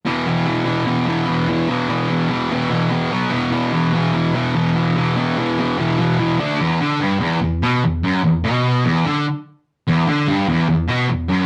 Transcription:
\new Staff \with { instrumentName = "Distorted electric guitar" } { \clef bass \time 4/4 \key d \mixolydian \tempo 4 = 146 <e, b, e>8 <e, b, e>8 <e, b, e>8 <e, b, e>8 <e, b, e>8 <e, b, e>8 <e, b, e>8 <e, b, e>8 | <e, b, e>8 <e, b, e>8 <e, b, e>8 <e, b, e>8 <e, b, e>8 <e, b, e>8 <e, b, e>8 <b, fis b>8 | <e, b, e>8 <e, b, e>8 <e, b, e>8 <e, b, e>8 <e, b, e>8 <e, b, e>8 <e, b, e>8 <e, b, e>8 | <e, b, e>8 <e, b, e>8 <e, b, e>8 <e, b, e>8 <e, b, e>8 <e, b, e>8 <e, b, e>8 <d a d'>8 |
e,8 d8 g,8 e,8 e,8 b,8 e,8 fis,8 | e,8 b,4 e,8 d8 r4. | e,8 d8 g,8 e,8 e,8 b,8 e,8 fis,8 | }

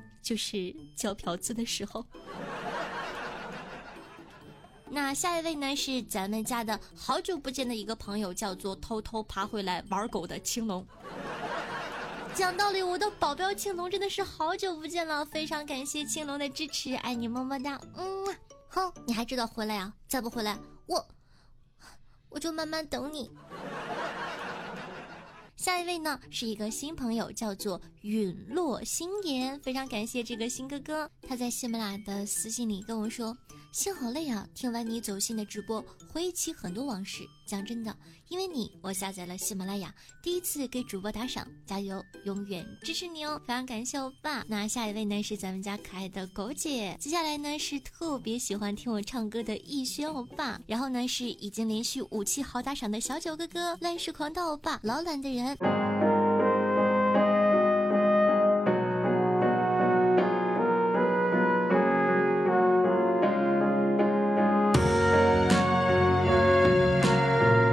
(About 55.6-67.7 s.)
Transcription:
<<
  \new Staff \with { instrumentName = "Violin section" } { \time 4/4 \key fis \major \tempo 4 = 79 r1 | r1 | r1 | fis''2 eis''2 | }
  \new Staff \with { instrumentName = "Flugelhorn" } { \time 4/4 \key fis \major r8 ais'8 bis'4 dis''4 dis''4 | r8 fis'4. gis'8 ais'8 b'4 | gis'4 fis'8 eis'4. gis'4 | ais'4 cis''4 cis''4 ais'4 | }
  \new Staff \with { instrumentName = "Grand piano" } { \time 4/4 \key fis \major <gis bis dis' gis'>8 <gis bis dis' eis'>8 <gis bis dis' ais'>8 <gis bis dis' gis'>8 <gis bis dis' gis'>8 <gis bis dis' fis'>8 <gis bis dis' gis'>8 <gis bis dis' gis'>8 | <fis b dis' fis'>8 <fis b dis' gis'>8 <fis b dis' fis'>8 <fis b dis' fis'>8 <fis b dis' eis'>8 <fis b dis' eis'>8 <fis b dis' gis'>8 <fis b dis' eis'>8 | <fis ais cis' fis'>8 <fis ais cis' fis'>8 <fis ais cis' fis'>8 <fis ais cis' gis'>8 <gis cis' dis' eis'>8 <gis cis' dis' gis'>8 <gis cis' dis' eis'>8 <gis cis' dis' eis'>8 | <fis ais cis' fis'>8 <fis ais cis' dis'>8 <fis ais cis' dis'>8 <fis ais cis' fis'>8 <fis ais cis' fis'>8 <fis ais cis' fis'>8 <fis ais cis' fis'>8 <fis ais cis' eis'>8 | }
  \new Staff \with { instrumentName = "Grand piano" } { \clef bass \time 4/4 \key fis \major <gis, dis>1 | b,1 | cis2 cis2 | cis4. r2 r8 | }
  \new Staff \with { instrumentName = "String section" } { \clef bass \time 4/4 \key fis \major r1 | r1 | r1 | <cis fis ais>1 | }
  \new Staff \with { instrumentName = "Fingered electric bass" } { \clef bass \time 4/4 \key fis \major r1 | r1 | r1 | fis,,4. fis,,4 cis,4 ais,,8 | }
  \new DrumStaff \with { instrumentName = "Drums" } \drummode { \time 4/4 r4 r4 r4 r4 | r4 r4 r4 r4 | r4 r4 r4 r4 | <cymc bd tomfh>8. tomfh16 sn4 tomfh8 bd16 tomfh16 sn4 | }
>>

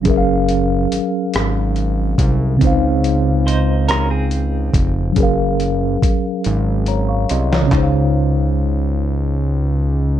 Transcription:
<<
  \new Staff \with { instrumentName = "Tine electric piano" } { \time 6/8 \key des \major \tempo 4. = 47 << { r2. | r2. | r2 <des'' bes''>16 <f'' des'''>16 <ees'' c'''>16 <des'' bes''>16~ | <des'' bes''>16 r2 r8. | } \\ { <ges des' aes' bes' fes'' f''>2. | <des c' ees' c'' f''>2. | <ges des' aes' bes' f''>2. | <des des' ees' c'' f''>2. | } >> }
  \new Staff \with { instrumentName = "Clean electric guitar" } { \time 6/8 \key des \major r2. | r4 <ees' c''>8 <des' bes'>16 <c' aes'>4~ <c' aes'>16 | r2. | r2. | }
  \new Staff \with { instrumentName = "Analog synth bass" } { \clef bass \time 6/8 \key des \major ges,,4 aes,,8 aes,,4 c,8 | des,2~ des,8 f,,8 | ges,,4 aes,,8 aes,,4 c,8 | des,2. | }
  \new DrumStaff \with { instrumentName = "Drums" } \drummode { \time 6/8 <hh bd>8 hh8 hh8 <hh ss>8 hh8 <hh bd>8 | <hh bd>8 hh8 hh8 <hh ss>8 hh8 <hh bd>8 | <hh bd>8 hh8 <hh bd>8 hh8 hh8 hh16 sn16 | <hc bd>4. r4. | }
>>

